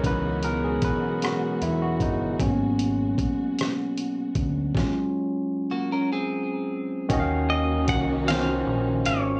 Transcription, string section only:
\new Staff \with { instrumentName = "String section" } { \time 6/8 \key dis \phrygian \tempo 4. = 51 << { <b, gis fis'>2.~ | <b, gis fis'>2. | r2. | <dis ais fis'>2. | } \\ { <e cis' dis'>2. | r2. | r2. | <cis' dis'>2. | } >> }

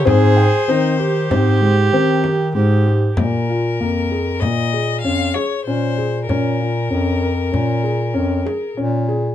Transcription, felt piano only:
\new Staff \with { instrumentName = "Felt piano" } { \time 5/4 \key bes \dorian \tempo 4 = 96 c'8 g''8 c'8 g'8 c'8 aes8 c'8 g'8 aes8 g'8 | bes8 f'8 bes8 aes'8 bes8 aes'8 des'8 aes'8 des'8 aes'8 | des'8 f'8 des'8 bes'8 des'8 aes'8 des'8 aes'8 des'8 aes'8 | }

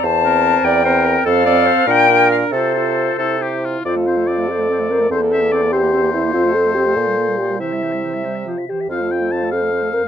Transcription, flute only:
\new Staff \with { instrumentName = "Flute" } { \time 6/8 \key f \major \tempo 4. = 95 a''4. g''4. | f''4. g''4 f''8 | c''2~ c''8 r8 | c''16 a'16 c''16 a'16 c''16 a'16 c''16 a'16 c''16 a'16 c''16 a'16 |
c''16 bes'16 c''16 bes'16 c''16 bes'16 c''16 bes'16 c''16 bes'16 c''16 bes'16 | c''16 a'16 c''16 a'16 c''16 a'16 d''16 bes'16 d''16 bes'16 d''16 bes'16 | c''16 e''16 c''16 e''16 c''16 e''16 c''16 e''16 c''16 e''16 c''16 e''16 | c''16 a'16 c''16 a'16 c''16 a'16 c''16 a'16 c''16 a'16 c''16 r16 | }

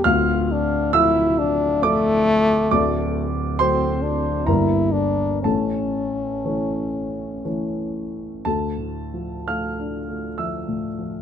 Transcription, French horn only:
\new Staff \with { instrumentName = "French horn" } { \time 3/4 \key d \minor \tempo 4 = 66 f'8 d'8 e'8 d'8 a4~ | a8 r8 c'8 d'8 e'8 d'8 | cis'2~ cis'8 r8 | r2. | }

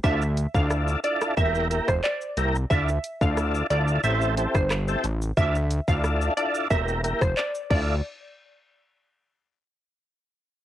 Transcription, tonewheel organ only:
\new Staff \with { instrumentName = "Tonewheel organ" } { \time 4/4 \key d \minor \tempo 4 = 90 <d' e' f' a'>16 r8 <d' e' f' a'>8. <d' e' f' a'>8 <bes e' g' bes'>8 <bes e' g' bes'>16 r8. <bes e' g' bes'>16 r16 | <d' e' f' a'>16 r8 <d' e' f' a'>8. <d' e' f' a'>8 <c' e' g' a'>8 <c' e' g' a'>16 r8 <c' e' g' a'>16 r8 | <d' e' f' a'>16 r8 <d' e' f' a'>8. <d' e' f' a'>8 <bes e' g' bes'>8 <bes e' g' bes'>16 r8. <d' e' f' a'>8 | r1 | }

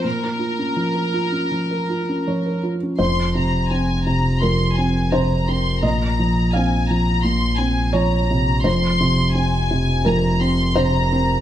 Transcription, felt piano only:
<<
  \new Staff \with { instrumentName = "Felt piano" } { \time 4/4 \key bes \minor \tempo 4 = 85 r2. des''4 | c''2 bes'4 c''4 | ees''4 f''4. r8 des''4 | c''2 bes'4 c''4 | }
  \new Staff \with { instrumentName = "Felt piano" } { \clef bass \time 4/4 \key bes \minor bes,16 bes'16 f'16 des'16 f16 bes'16 f'16 des'16 f16 bes'16 f'16 des'16 f16 bes'16 f'16 des'16 | f,8 c8 c'8 c8 f,8 c'8 c8 c'8 | bes,8 f8 c'8 f8 bes,8 c'8 f8 c8 | f,8 c8 c'8 c8 f,8 c'8 c8 c'8 | }
>>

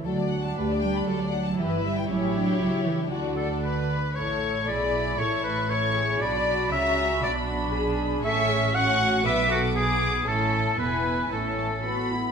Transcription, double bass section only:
\new Staff \with { instrumentName = "Double bass section" } { \clef bass \time 2/4 \key d \major \tempo 4 = 118 d,4 d,4 | d,4 g,,4 | a,,4 cis,4 | d,4. r8 |
\key a \major a,,4 b,,4 | a,,2 | b,,4 cis,4 | b,,2 |
a,,2 | b,,2 | a,,4 e,,4 | a,,4. r8 | }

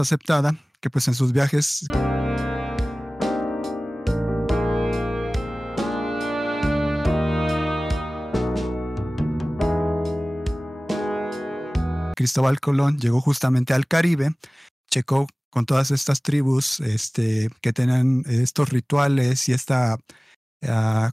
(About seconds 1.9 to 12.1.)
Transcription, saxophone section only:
\new Staff \with { instrumentName = "Saxophone section" } { \clef bass \time 6/8 \key c \minor \tempo 4. = 47 << { bes4. r4. | bes4 c'8 d'4. | ees'2 r4 | \key e \major r4. gis4 b8 | } \\ { <d ees>4. r4. | <ees f>4. <f aes>4. | <g bes>2 r4 | r4. <b, dis>4 gis8 | } >> }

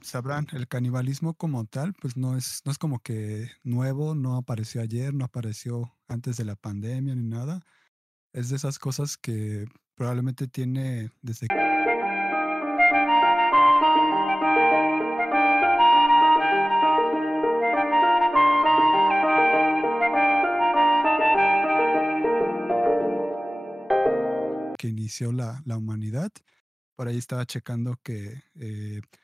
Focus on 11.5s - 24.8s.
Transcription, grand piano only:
<<
  \new Staff \with { instrumentName = "Grand piano" } { \time 4/4 \key ees \lydian \tempo 4 = 199 <ees ees' ees''>4 <bes bes' bes''>8 <g g' g''>4 <ees' ees'' ees'''>4 <d' d'' d'''>8 | r8 <d' d'' d'''>4 <f' f'' f'''>4 <d' d'' d'''>4 <ees' ees'' ees'''>8 | <ees ees' ees''>8 <g g' g''>4 <ees' ees'' ees'''>8 <bes bes' bes''>8 <ees ees' ees''>4 <bes bes' bes''>8~ | <bes bes' bes''>8 <d' d'' d'''>4 <f' f'' f'''>4 <d' d'' d'''>4 <ees' ees'' ees'''>8 |
<ees ees' ees''>8 <g g' g''>4 <ees' ees'' ees'''>8 <bes bes' bes''>8 <ees ees' ees''>4 <bes bes' bes''>8~ | <bes bes' bes''>8 <d' d'' d'''>4 <f' f'' f'''>4 <d' d'' d'''>4 <ees' ees'' ees'''>8 | <ees ees' ees''>8 <g g' g''>4 <ees' ees'' ees'''>8 <bes bes' bes''>8 <ees ees' ees''>4 <bes bes' bes''>8~ | <bes bes' bes''>8 <d' d'' d'''>4 <f' f'' f'''>4 <d' d'' d'''>4 <ees' ees'' ees'''>8 |
<ees ees' ees''>8 <g g' g''>4 <ees' ees'' ees'''>8 <bes bes' bes''>8 <ees ees' ees''>4 <bes bes' bes''>8 | r4 <f' bes' d'' f''>8 <d' a' bes' d''>4. r4 | r4 <g' c'' ees'' g''>8 <ees' bes' c'' ees''>4. r4 | }
  \new Staff \with { instrumentName = "Grand piano" } { \clef bass \time 4/4 \key ees \lydian r1 | r1 | r1 | r1 |
r1 | r1 | r1 | r1 |
r1 | <g, f bes>2 <g, f bes>8 r4. | r4. <c ees bes>2~ <c ees bes>8 | }
>>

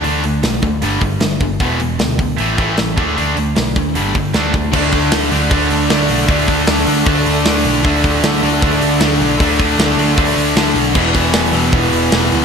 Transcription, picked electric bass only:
\new Staff \with { instrumentName = "Picked electric bass" } { \clef bass \time 4/4 \key d \lydian \tempo 4 = 154 d,8 d,8 b,,8 d,8 g,,8 g,,8 g,,8 g,,8 | e,,4 d,4 a,,8 a,,8 a,,8 d,8 | d,8 d,8 b,,8 d,8 g,,8 g,,8 d,8 d,8 | d,4 d,8 d,8 d,8 d,8 d,8 b,,8 |
d,4 d,8 d,8 d,8 d,8 d,8 b,,8 | d,4 d,8 d,8 d,8 d,8 d,8 b,,8 | d,4 d,8 d,8 d,8 d,8 d,8 b,,8 | e,,4 e,,8 e,,8 e,,8 e,,8 e,,8 d,8 | }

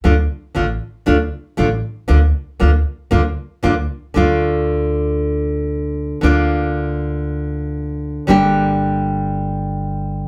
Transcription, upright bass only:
\new Staff \with { instrumentName = "Upright bass" } { \clef bass \time 4/4 \key d \minor \tempo 4 = 117 d,8 r8 a,,8 r8 d,8 r8 a,,8 r8 | d,8 r8 d,8 r8 d,8 r8 d,8 r8 | d,1 | d,1 |
g,,1 | }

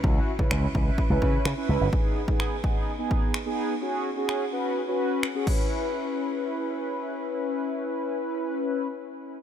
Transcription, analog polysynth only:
\new Staff \with { instrumentName = "Analog polysynth" } { \time 4/4 \key cis \minor \tempo 4 = 127 <cis' e' fis'>8 r16 <cis' e' b'>8 r16 <cis' e' b'>8 r16 <cis' e' b'>8. r16 <cis' e' b'>8 r16 | <dis' gis'>8 r16 <b dis' gis'>8 r16 <b dis' gis'>8 r16 <b dis' gis'>8. r16 <b dis' gis'>8 r16 | <cis' fis' gis'>8 r16 <cis' fis' gis'>8 r16 <cis' fis' b'>8 r16 <cis' fis' b'>8. r16 <cis' fis' gis'>16 <cis' e' b'>8~ | <cis' e' b'>1~ |
<cis' e' b'>1 | }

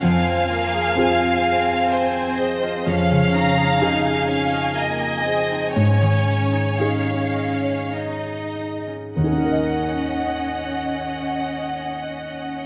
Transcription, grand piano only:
\new Staff \with { instrumentName = "Grand piano" } { \time 3/4 \key ees \dorian \tempo 4 = 60 f,4 <c' f' aes'>2 | f,4 <des ees' aes'>2 | aes,4 <des' ees' aes'>2 | <ees, ees des' ees' bes' ees''>2. | }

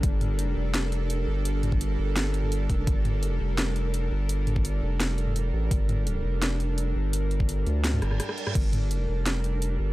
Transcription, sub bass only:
\new Staff \with { instrumentName = "Sub bass" } { \clef bass \time 4/4 \key g \minor \tempo 4 = 169 g,,4. f,,2 g,,8~ | g,,4. g,,2 f,,8 | g,,4. f,,2 g,,8~ | g,,4. f,,2 a,,8 |
g,,4. f,,2 g,,8~ | g,,4. d,4 g,,8 r4 | g,,4. f,,2 g,,8 | }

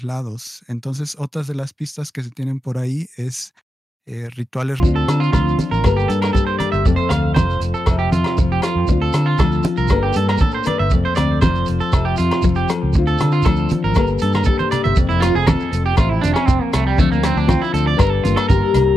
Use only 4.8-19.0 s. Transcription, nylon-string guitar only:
\new Staff \with { instrumentName = "Nylon-string guitar" } { \time 4/4 \key f \major \tempo 4 = 118 << { <c' d' f'>8 d'4. <bes a'>8 d'4. | <a c' a'>8 c'2. a'8 | <c' d' f'>8 d'4. <bes d' a'>8 d'4. | <a c' a'>8 c'2. a'8 |
<c' d' f'>8 d'4. <bes a'>8 d'4. | c'8 a8 c'8 c'8 c'2 | <f c' d' f'>8 c'8 f'8 d'8 d'8 bes8 g'8 d'8 | } \\ { d4 f4 g,4 g4 | f,4 f4 c4 f4 | r4 f4 g,4 a,8 g,8 | f,4 f4 c4 f4 |
d4 f4 g,4 g4 | f,4 f4 c4 r4 | d4 f4 g,4 g4 | } >> }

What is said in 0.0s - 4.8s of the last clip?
lados. Entonces, otras de las pistas que se tienen por ahí es eh, rituales